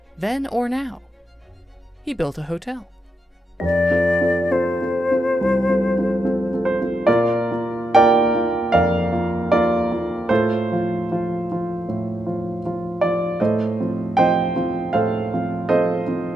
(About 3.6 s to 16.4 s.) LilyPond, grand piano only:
\new Staff \with { instrumentName = "Grand piano" } { \time 4/4 \key bes \major \tempo 4 = 77 << { r2. r8 c''8 | <f' bes' d''>4 <bes' d'' g''>4 <bes' d'' f''>4 <f' bes' d''>4 | <f' a' c''>2. r8 d''8 | <a' c'' ees''>4 <c'' ees'' g''>4 <a' c'' f''>4 <a' c'' ees''>4 | } \\ { \tuplet 3/2 { f,8 <c' f' a'>8 <c' f' a'>8 <c' f' a'>8 <c' f' a'>8 <c' f' a'>8 c,8 <c' f' a'>8 <c' f' a'>8 <c' f' a'>8 <c' f' a'>8 <c' f' a'>8 } | bes,8 <bes f'>8 <bes f'>8 <bes f'>8 f,8 <bes f'>8 bes8 <bes f'>8 | a,8 <f f'>8 <f f'>8 <f f'>8 a,8 <f f'>8 <f f'>8 <f f'>8 | a,8 <f c' f'>8 <f c' f'>8 <f c' f'>8 a,8 <f c' f'>8 <f c' f'>8 <f c' f'>8 | } >> }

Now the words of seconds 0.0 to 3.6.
then or now. He built a hotel.